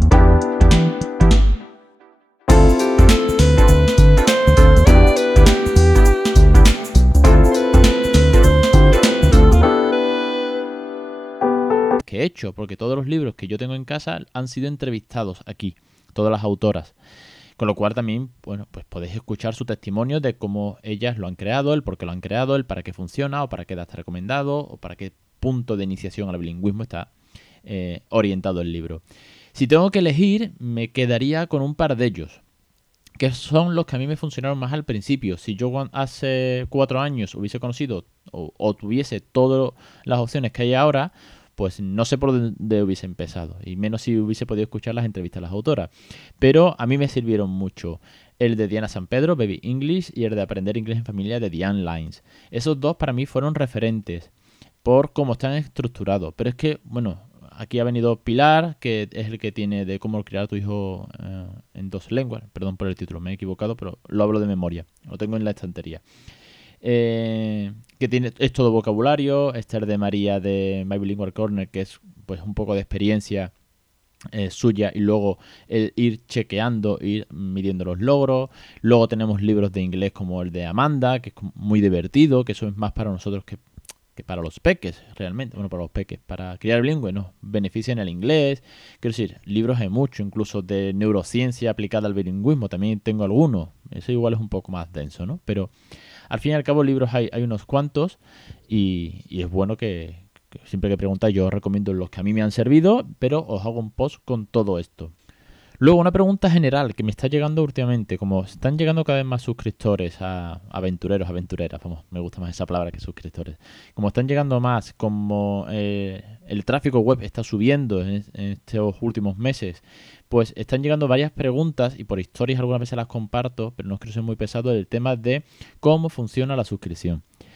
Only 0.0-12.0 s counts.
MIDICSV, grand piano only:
0, 0, Header, 1, 2, 480
1, 0, Start_track
1, 0, Tempo, 594059
1, 96, Time_signature, 4, 2, 24, 8
1, 9707, End_track
2, 0, Start_track
2, 0, Title_t, "Grand piano"
2, 0, Program_c, 0, 0
2, 0, Control_c, 0, 64, 127
2, 89, Note_on_c, 0, 59, 77
2, 95, Note_on_c, 0, 62, 70
2, 102, Note_on_c, 0, 64, 68
2, 106, Control_c, 0, 64, 0
2, 109, Note_on_c, 0, 67, 80
2, 267, Control_c, 0, 64, 127
2, 1033, Note_off_c, 0, 59, 0
2, 1036, Note_off_c, 0, 62, 0
2, 1040, Note_off_c, 0, 64, 0
2, 1043, Note_off_c, 0, 67, 0
2, 1065, Control_c, 0, 64, 0
2, 2003, Note_on_c, 0, 60, 84
2, 2008, Note_on_c, 0, 64, 78
2, 2017, Note_on_c, 0, 65, 82
2, 2023, Note_on_c, 0, 69, 98
2, 2163, Control_c, 0, 64, 127
2, 3897, Note_off_c, 0, 60, 0
2, 3900, Note_off_c, 0, 64, 0
2, 3904, Note_off_c, 0, 65, 0
2, 3907, Note_off_c, 0, 69, 0
2, 3929, Note_on_c, 0, 59, 70
2, 3934, Note_on_c, 0, 62, 64
2, 3942, Note_on_c, 0, 64, 62
2, 3945, Note_on_c, 0, 66, 63
2, 3947, Control_c, 0, 64, 0
2, 3999, Note_on_c, 0, 67, 81
2, 4010, Note_off_c, 0, 66, 0
2, 4100, Control_c, 0, 64, 127
2, 5820, Note_off_c, 0, 59, 0
2, 5822, Note_off_c, 0, 62, 0
2, 5826, Note_off_c, 0, 64, 0
2, 5848, Note_on_c, 0, 60, 86
2, 5853, Note_on_c, 0, 64, 79
2, 5855, Note_off_c, 0, 67, 0
2, 5862, Note_on_c, 0, 65, 81
2, 5867, Control_c, 0, 64, 0
2, 5868, Note_on_c, 0, 69, 87
2, 6028, Control_c, 0, 64, 127
2, 7028, Note_off_c, 0, 60, 0
2, 7030, Note_off_c, 0, 64, 0
2, 7035, Note_off_c, 0, 65, 0
2, 7038, Note_off_c, 0, 69, 0
2, 7052, Note_on_c, 0, 60, 53
2, 7056, Note_on_c, 0, 64, 52
2, 7059, Note_on_c, 0, 65, 48
2, 7060, Note_on_c, 0, 67, 63
2, 7768, Note_on_c, 0, 59, 69
2, 7769, Note_off_c, 0, 64, 0
2, 7774, Note_off_c, 0, 60, 0
2, 7774, Note_off_c, 0, 67, 0
2, 7776, Note_on_c, 0, 62, 65
2, 7778, Note_off_c, 0, 65, 0
2, 7781, Note_on_c, 0, 64, 63
2, 7786, Control_c, 0, 64, 0
2, 7786, Note_on_c, 0, 67, 76
2, 7926, Control_c, 0, 64, 127
2, 9183, Note_off_c, 0, 59, 0
2, 9187, Note_off_c, 0, 62, 0
2, 9190, Note_off_c, 0, 64, 0
2, 9192, Note_off_c, 0, 67, 0
2, 9221, Note_on_c, 0, 67, 70
2, 9229, Note_on_c, 0, 59, 60
2, 9447, Note_off_c, 0, 67, 0
2, 9451, Note_off_c, 0, 59, 0
2, 9456, Note_on_c, 0, 69, 74
2, 9606, Note_off_c, 0, 69, 0
2, 9620, Note_on_c, 0, 67, 72
2, 9622, Note_on_c, 0, 59, 63
2, 9706, Control_c, 0, 64, 0
2, 9707, Note_off_c, 0, 59, 0
2, 9707, Note_off_c, 0, 67, 0
2, 9707, End_track
0, 0, End_of_file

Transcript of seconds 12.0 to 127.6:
que he hecho, porque todos los libros que yo tengo en casa han sido entrevistados aquí, todas las autoras. Con lo cual también, bueno, pues podéis escuchar su testimonio de cómo ellas lo han creado, el por qué lo han creado, el para qué funciona o para qué está recomendado o para qué punto de iniciación al bilingüismo está eh, orientado el libro. Si tengo que elegir, me quedaría con un par de ellos que son los que a mí me funcionaron más al principio. Si yo hace cuatro años hubiese conocido o, tuviese todas las opciones que hay ahora, pues no sé por dónde hubiese empezado, y menos si hubiese podido escuchar las entrevistas a las autoras. Pero a mí me sirvieron mucho el de Diana San Pedro, Baby English, y el de Aprender Inglés en Familia de Diane Lines. Esos dos para mí fueron referentes por cómo están estructurados. Pero es que, bueno, aquí ha venido Pilar, que es el que tiene de cómo criar a tu hijo eh, en dos lenguas. Perdón por el título, me he equivocado, pero lo hablo de memoria. Lo tengo en la estantería. Eh, que tiene es todo vocabulario. Esther de María de My Bilingual Corner, que es pues un poco de experiencia eh, suya y luego el ir chequeando, ir midiendo los logros. Luego tenemos libros de inglés como el de Amanda, que es muy divertido, que eso es más para nosotros que que para los peques, realmente, bueno, para los peques, para criar bilingüe, nos benefician el inglés. Quiero decir, libros hay mucho, incluso de neurociencia aplicada al bilingüismo, también tengo algunos. Eso igual es un poco más denso, ¿no? Pero al fin y al cabo, libros hay, hay unos cuantos y, es bueno que, que siempre que preguntáis, yo os recomiendo los que a mí me han servido, pero os hago un post con todo esto. Luego, una pregunta general que me está llegando últimamente, como están llegando cada vez más suscriptores a aventureros, aventureras, vamos, me gusta más esa palabra que suscriptores, como están llegando más, como eh, el tráfico web está subiendo en, estos últimos meses, pues están llegando varias preguntas y por historias algunas veces las comparto, pero no creo que sea muy pesado, el tema de cómo funciona la suscripción.